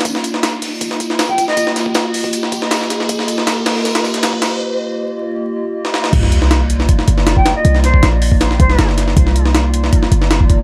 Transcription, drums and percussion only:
0.01 snare, closed hi-hat
0.05 kick, closed hi-hat, tambourine
0.15 snare
0.24 closed hi-hat, tambourine
0.34 snare
0.43 snare, closed hi-hat, tambourine
0.62 snare, closed hi-hat, open hi-hat
0.81 kick, closed hi-hat, tambourine
0.91 snare, closed hi-hat
1.00 closed hi-hat, tambourine
1.10 snare
1.19 snare, closed hi-hat, tambourine
1.29 kick
1.38 kick, closed hi-hat, tambourine
1.48 snare
1.57 kick, closed hi-hat, tambourine
1.67 snare
1.76 snare, closed hi-hat, tambourine
1.86 kick
1.94 snare, closed hi-hat, tambourine
2.14 open hi-hat, tambourine
2.24 kick, closed hi-hat
2.33 closed hi-hat, tambourine
2.43 snare
2.52 kick, closed hi-hat, tambourine
2.62 snare
2.71 snare, closed hi-hat, tambourine
2.81 snare
2.90 snare, closed hi-hat, tambourine
3.00 snare
3.09 kick, closed hi-hat, tambourine
3.19 snare
3.28 closed hi-hat, tambourine
3.38 snare
3.47 snare, closed hi-hat, tambourine
3.66 snare, closed hi-hat, open hi-hat
3.76 snare
3.85 snare, closed hi-hat, tambourine
3.95 snare, closed hi-hat
4.04 snare, tambourine
4.14 snare, closed hi-hat
4.23 snare, closed hi-hat, tambourine
4.33 kick
4.42 snare, closed hi-hat, tambourine
5.85 snare
5.94 snare
6.04 snare
6.13 kick, closed hi-hat, crash
6.23 snare
6.32 closed hi-hat
6.42 snare
6.51 snare, closed hi-hat
6.70 closed hi-hat
6.80 snare
6.89 kick, closed hi-hat
6.99 snare
7.08 closed hi-hat
7.18 snare
7.27 snare, closed hi-hat
7.37 kick
7.46 snare, closed hi-hat
7.65 closed hi-hat
7.75 snare
7.84 snare, closed hi-hat
7.94 kick
8.03 snare, closed hi-hat
8.22 open hi-hat
8.32 kick
8.41 snare, closed hi-hat
8.51 snare
8.60 kick, closed hi-hat
8.70 snare
8.79 snare, closed hi-hat
8.89 snare
8.98 snare, closed hi-hat
9.08 snare
9.17 kick, closed hi-hat
9.27 snare
9.36 closed hi-hat
9.46 snare
9.55 snare, closed hi-hat
9.74 closed hi-hat
9.84 snare
9.93 kick, closed hi-hat
10.03 snare
10.12 closed hi-hat
10.22 snare
10.31 snare, closed hi-hat
10.41 kick
10.50 kick, closed hi-hat

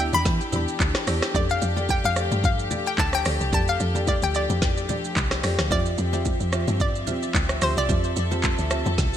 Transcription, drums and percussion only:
0.13 low bongo, shaker
0.25 kick, snare, low conga, shaker
0.41 shaker
0.53 high bongo, low bongo, low conga, shaker
0.68 shaker
0.80 kick, clap, high bongo, shaker
0.95 cross-stick, snare, shaker
1.07 cross-stick, open hi-hat, shaker
1.22 cross-stick, snare, shaker
1.34 kick, low conga, shaker
1.49 shaker
1.62 low bongo, shaker
1.77 low bongo, shaker
1.89 kick, high bongo, shaker
2.04 shaker
2.16 cross-stick, shaker
2.31 low bongo, shaker
2.44 kick, low conga, shaker
2.59 shaker
2.71 high bongo, low bongo, low conga, shaker
2.86 shaker
2.98 kick, clap, high bongo, shaker
3.13 cross-stick, shaker
3.25 cross-stick, open hi-hat, shaker
3.41 shaker
3.53 kick, low conga, shaker
3.68 shaker
3.80 low bongo, shaker
3.95 low bongo, shaker
4.07 kick, high bongo, shaker
4.22 shaker
4.34 shaker
4.50 low bongo, shaker
4.62 kick, snare, low conga, shaker
4.77 shaker
4.89 high bongo, low bongo, low conga, shaker
5.04 shaker
5.16 kick, clap, high bongo, shaker
5.31 cross-stick, snare, shaker
5.43 cross-stick, open hi-hat, shaker
5.59 cross-stick, snare, shaker
5.71 kick, low conga, shaker
5.86 shaker
5.98 low bongo, shaker
6.13 low bongo, shaker
6.25 kick, high bongo, shaker
6.40 shaker
6.52 cross-stick, shaker
6.68 low bongo, shaker
6.80 kick, low conga, shaker
6.95 shaker
7.07 high bongo, low bongo, low conga, shaker
7.23 shaker
7.34 kick, clap, high bongo, shaker
7.49 cross-stick, shaker
7.62 cross-stick, open hi-hat, shaker
7.77 shaker
7.89 kick, low conga, shaker
8.04 shaker
8.16 low bongo, shaker
8.31 high bongo, low bongo, shaker
8.43 kick, clap, high bongo, shaker
8.58 shaker
8.71 cross-stick, shaker
8.86 low bongo, shaker
8.98 kick, snare, low conga, shaker

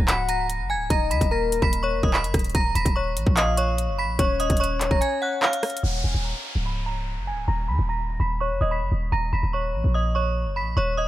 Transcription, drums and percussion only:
0.08 clap, closed hi-hat
0.29 closed hi-hat
0.50 closed hi-hat
0.90 kick, closed hi-hat
1.11 closed hi-hat
1.21 kick, closed hi-hat
1.52 closed hi-hat
1.62 kick
1.73 closed hi-hat
2.03 kick
2.14 clap
2.24 closed hi-hat
2.34 kick, cross-stick, closed hi-hat
2.39 closed hi-hat
2.44 closed hi-hat
2.50 closed hi-hat
2.55 kick, closed hi-hat
2.75 closed hi-hat
2.85 kick, closed hi-hat
3.17 closed hi-hat
3.27 kick
3.37 clap, closed hi-hat
3.57 closed hi-hat
3.78 closed hi-hat
4.19 kick, closed hi-hat
4.40 closed hi-hat
4.50 kick, closed hi-hat
4.57 closed hi-hat
4.64 closed hi-hat
4.81 clap, closed hi-hat
4.91 kick
5.02 closed hi-hat
5.42 clap
5.53 closed hi-hat
5.63 cross-stick, closed hi-hat, open hi-hat
5.70 closed hi-hat
5.77 closed hi-hat

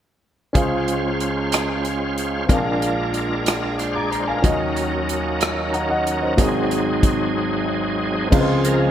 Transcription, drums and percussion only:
0.55 kick, closed hi-hat
0.88 closed hi-hat
1.20 closed hi-hat
1.52 cross-stick, closed hi-hat
1.85 closed hi-hat
2.18 closed hi-hat
2.49 kick, closed hi-hat
2.82 closed hi-hat
3.14 closed hi-hat
3.46 cross-stick, closed hi-hat
3.79 cross-stick, closed hi-hat
4.12 closed hi-hat
4.44 kick, closed hi-hat
4.76 closed hi-hat
5.09 closed hi-hat
5.41 cross-stick, closed hi-hat
5.74 closed hi-hat
6.07 closed hi-hat
6.38 kick, closed hi-hat
6.71 closed hi-hat
7.03 kick, closed hi-hat
8.32 kick, crash
8.65 closed hi-hat

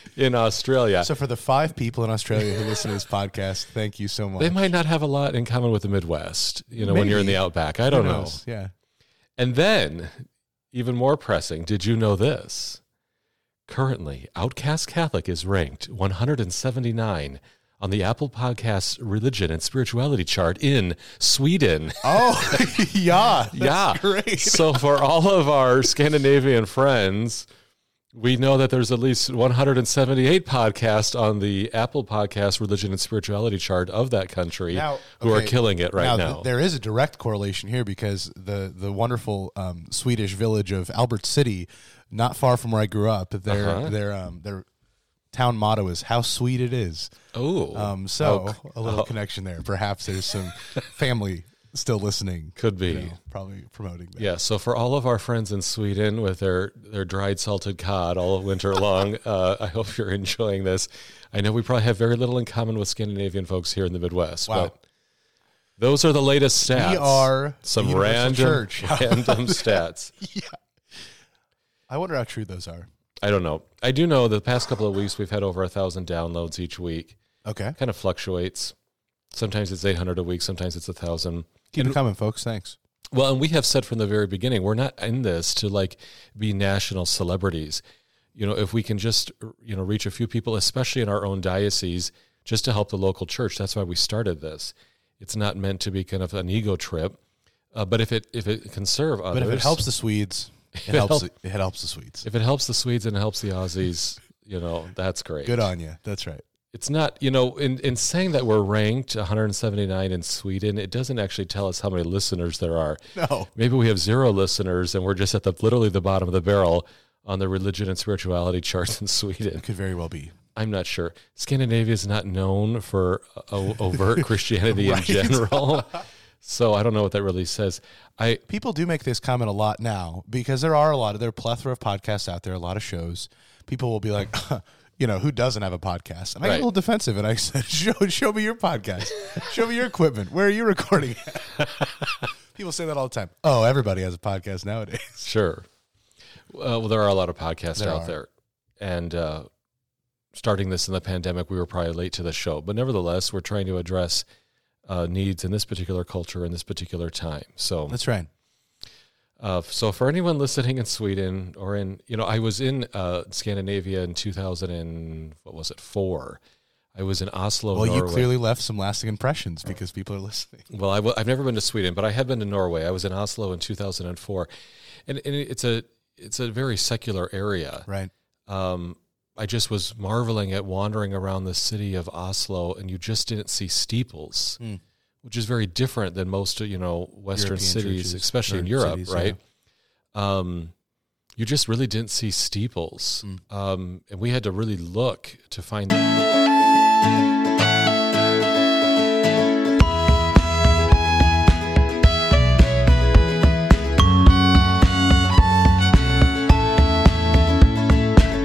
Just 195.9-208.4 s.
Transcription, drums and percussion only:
199.80 kick, floor tom
200.08 floor tom
200.36 kick, snare, floor tom
200.65 floor tom
200.92 kick, floor tom
201.20 floor tom
201.48 kick, snare, floor tom
201.76 floor tom
202.04 kick, floor tom
202.31 floor tom
202.59 kick, snare, floor tom
202.87 floor tom
203.15 kick, floor tom
203.43 floor tom
203.71 kick, snare, floor tom
203.98 floor tom
204.26 kick, floor tom
204.55 floor tom
204.82 kick, snare, floor tom
205.11 floor tom
205.38 kick, floor tom
205.65 floor tom
205.94 kick, snare, floor tom
206.22 floor tom
206.49 kick, floor tom
206.78 floor tom
207.06 kick, snare, floor tom
207.34 floor tom
207.62 kick, floor tom
207.90 floor tom
208.17 kick, snare, floor tom

